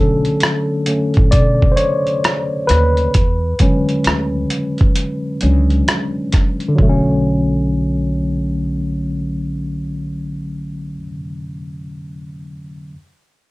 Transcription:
0.00 0.26 B1 medium
0.00 0.84 D3 medium
0.00 3.16 F#3 medium
0.00 0.84 A3 medium
0.00 0.84 C#4 medium
0.00 3.17 D4 medium
0.00 1.38 A4 loud
0.25 closed hi-hat soft
0.40 cross-stick loud
0.40 closed hi-hat medium
0.86 1.29 D3 soft
0.86 1.29 A3 soft
0.86 1.29 C#4 soft
0.86 closed hi-hat medium
1.14 1.31 A1 medium
1.14 kick loud
1.14 closed hi-hat soft
1.31 1.70 B1 medium
1.31 1.73 D5 medium
1.31 kick medium
1.31 closed hi-hat medium
1.62 kick medium
1.72 1.78 C5 medium
1.76 2.71 C#5 medium
1.76 closed hi-hat medium
2.07 closed hi-hat soft
2.24 cross-stick loud
2.24 closed hi-hat medium
2.67 3.07 D#2 medium
2.67 5.37 B4 medium
2.67 cross-stick soft
2.67 closed hi-hat medium
2.97 closed hi-hat soft
3.14 3.52 E2 medium
3.14 kick loud
3.14 closed hi-hat medium
3.59 3.83 E2 medium
3.59 4.25 D3 medium
3.59 4.25 F#3 soft
3.59 4.25 G#3 medium
3.59 4.25 C#4 medium
3.59 kick medium
3.59 closed hi-hat medium
3.89 closed hi-hat soft
4.04 4.43 D2 medium
4.04 cross-stick medium
4.04 closed hi-hat medium
4.50 closed hi-hat medium
4.78 kick medium
4.78 closed hi-hat soft
4.96 closed hi-hat medium
5.41 5.80 C#2 medium
5.41 5.84 F#3 soft
5.41 5.84 G#3 soft
5.41 5.84 C#4 soft
5.41 5.84 D4 soft
5.41 closed hi-hat medium
5.70 closed hi-hat soft
5.88 cross-stick loud
5.88 closed hi-hat medium
6.33 kick medium
6.33 cross-stick soft
6.33 closed hi-hat medium
6.60 closed hi-hat soft
6.68 10.94 D3 medium
6.75 11.04 B1 medium
6.75 11.01 F#3 medium
6.75 kick medium
6.82 11.08 A3 medium
6.89 11.14 C#4 medium

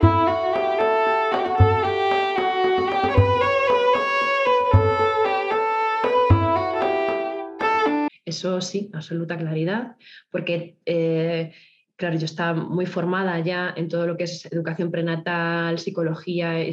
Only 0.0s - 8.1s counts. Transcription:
0.00 0.28 E4 medium
0.00 0.20 E4 medium
0.00 0.28 F#4 medium
0.00 0.79 A4 medium
0.00 0.32 B4 medium
0.00 tombak dum medium
0.21 3.69 E4 soft
0.27 0.54 F#4 medium
0.27 1.12 F#4 medium
0.53 0.80 G4 medium
0.53 tombak tek medium
0.79 1.33 A4 medium
0.79 1.57 A4 medium
0.79 tombak tek medium
1.06 1.37 G4 medium
1.31 1.45 F#4 medium
1.31 1.40 F#4 medium
1.31 tombak tek medium
1.39 1.46 G4 medium
1.44 1.57 F#4 medium
1.44 1.90 F#4 medium
1.44 tombak ka soft
1.58 4.50 A4 medium
1.58 1.85 A4 medium
1.58 tombak dum medium
1.83 2.37 G4 medium
1.83 2.43 G4 medium
2.11 tombak tek medium
2.36 2.89 F#4 medium
2.36 2.64 F#4 medium
2.36 tombak tek medium
2.64 2.97 F#4 medium
2.64 tombak tek medium
2.78 tombak ka medium
2.88 3.09 G4 medium
2.88 6.05 G4 medium
2.88 tombak tek medium
3.04 tombak ka medium
3.10 3.16 C#5 medium
3.15 3.43 B4 medium
3.15 3.36 B4 medium
3.15 tombak dum medium
3.37 4.46 B4 medium
3.41 3.69 C#5 medium
3.41 3.95 C#5 medium
3.68 3.95 B4 loud
3.68 tombak tek medium
3.93 4.47 C#5 loud
3.93 4.21 C#5 medium
3.93 tombak tek medium
4.21 6.77 C#5 medium
4.46 4.65 B4 loud
4.46 6.04 B4 medium
4.60 tombak ka soft
4.66 4.73 B4 medium
4.71 5.26 A4 medium
4.71 4.99 A4 medium
4.71 tombak dum medium
4.99 5.51 A4 medium
5.25 5.52 G4 medium
5.25 tombak tek medium
5.50 6.05 A4 medium
5.50 7.61 A4 medium
5.50 tombak tek medium
6.03 6.32 B4 medium
6.03 8.08 B4 medium
6.03 tombak tek medium
6.17 tombak ka soft
6.30 8.08 E4 medium
6.30 6.57 E4 medium
6.30 tombak dum medium
6.56 6.74 F#4 medium
6.56 6.88 F#4 medium
6.75 6.83 A4 medium
6.81 7.34 G4 medium
6.81 8.08 G4 medium
6.81 tombak tek medium
7.09 tombak tek medium
7.61 7.88 A4 loud
7.61 8.08 A4 medium
7.61 tombak tek medium
7.74 tombak ka soft
7.87 8.08 D4 medium

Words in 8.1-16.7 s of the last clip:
Eso sí, absoluta claridad, porque, eh, claro, yo estaba muy formada ya en todo lo que es educación prenatal, psicología y